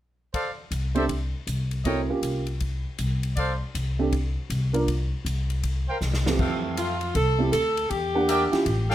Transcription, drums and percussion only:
0.34 kick, ride
0.71 hi-hat pedal, ride
0.95 ride
1.09 kick, ride
1.47 hi-hat pedal, ride
1.71 ride
1.85 kick, ride
2.23 hi-hat pedal, ride
2.47 ride
2.60 kick, ride
2.98 hi-hat pedal, ride
3.23 ride
3.37 kick, ride
3.75 hi-hat pedal, ride
4.12 kick, ride
4.50 hi-hat pedal, ride
4.74 ride
4.88 kick, ride
5.26 hi-hat pedal, ride
5.50 ride
5.63 kick, ride
6.01 snare, hi-hat pedal
6.14 snare
6.26 snare
6.39 kick, crash
6.77 hi-hat pedal, ride
7.01 ride
7.15 kick, ride
7.53 hi-hat pedal, ride
7.77 ride
7.90 kick, ride
8.29 hi-hat pedal, ride
8.53 snare, ride
8.66 kick, ride
8.90 snare

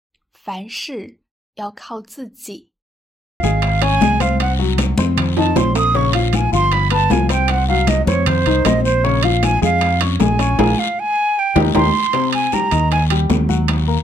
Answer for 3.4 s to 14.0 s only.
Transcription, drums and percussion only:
3.43 high bongo, short guiro
3.62 high bongo, high conga, high timbale, long guiro
3.82 high conga, high timbale
4.01 high bongo, low bongo, high conga, short guiro
4.20 high bongo, high conga, high timbale, short guiro
4.40 high bongo, high conga, high timbale, long guiro
4.60 high bongo, high conga
4.78 high bongo, high conga, high timbale, short guiro
4.98 high bongo, high conga, short guiro
5.17 high bongo, high conga, low conga, high timbale, long guiro
5.37 high conga, high timbale
5.56 high bongo, low bongo, high conga, high timbale, short guiro
5.75 high bongo, high conga, low timbale, short guiro
5.94 high bongo, high conga, long guiro
6.13 high bongo, high conga, high timbale
6.33 high bongo, high conga, high timbale, short guiro
6.53 high bongo, short guiro
6.72 high bongo, high conga, high timbale, long guiro
6.90 high conga, high timbale
7.10 high bongo, low bongo, high conga, low timbale, short guiro
7.29 high bongo, high timbale, short guiro
7.48 high bongo, high conga, high timbale, long guiro
7.68 high bongo, high conga
7.87 high bongo, high conga, high timbale, short guiro
8.07 high bongo, high conga, short guiro
8.26 high bongo, high conga, low conga, high timbale, long guiro
8.46 high conga, high timbale
8.65 high bongo, low bongo, high conga, high timbale, low timbale, short guiro
8.85 high bongo, high conga, short guiro
9.05 high bongo, high conga, long guiro
9.23 high bongo, high conga, high timbale
9.43 high bongo, high conga, high timbale, short guiro
9.62 high bongo, short guiro
9.81 high bongo, high conga, high timbale, long guiro
10.01 high conga, high timbale
10.20 high bongo, low bongo, high conga, low timbale, short guiro
10.39 high bongo, high timbale, short guiro
10.59 high bongo, high conga, high timbale, long guiro
11.56 high bongo, high conga, high timbale, long guiro
11.75 high bongo, high conga, high timbale, long guiro
12.13 high bongo, high conga, high timbale, long guiro
12.33 high conga, high timbale
12.52 high bongo, high conga, short guiro
12.71 high timbale, short guiro
12.91 high bongo, high conga, high timbale, long guiro
13.10 high conga, high timbale
13.30 high bongo, low bongo, high conga, low timbale, short guiro
13.49 high conga, short guiro
13.68 high bongo, high conga, high timbale, long guiro
13.88 high bongo, high conga

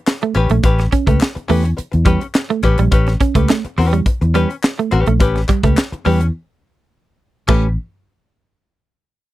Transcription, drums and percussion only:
0.07 snare, clap
0.22 closed hi-hat
0.34 closed hi-hat
0.50 closed hi-hat
0.63 kick, closed hi-hat
0.79 snare, closed hi-hat
0.92 kick, closed hi-hat
1.07 kick, closed hi-hat
1.20 snare, clap
1.37 closed hi-hat
1.49 open hi-hat
1.65 closed hi-hat
1.78 closed hi-hat
1.93 closed hi-hat
2.06 kick, closed hi-hat
2.21 closed hi-hat
2.35 snare, clap
2.50 closed hi-hat
2.63 kick, closed hi-hat
2.78 closed hi-hat
2.92 kick, closed hi-hat
3.07 snare, closed hi-hat
3.20 kick, closed hi-hat
3.35 kick, closed hi-hat
3.49 snare, clap
3.65 closed hi-hat
3.78 open hi-hat
3.93 closed hi-hat
4.06 kick, closed hi-hat
4.22 closed hi-hat
4.35 closed hi-hat
4.51 closed hi-hat
4.63 snare, clap
4.79 closed hi-hat
4.91 closed hi-hat
5.06 closed hi-hat
5.20 kick, closed hi-hat
5.36 snare, closed hi-hat
5.49 kick, clap, closed hi-hat
5.63 kick, closed hi-hat
5.77 snare, clap
5.93 closed hi-hat
6.05 open hi-hat
6.21 closed hi-hat
7.48 kick, clap, crash

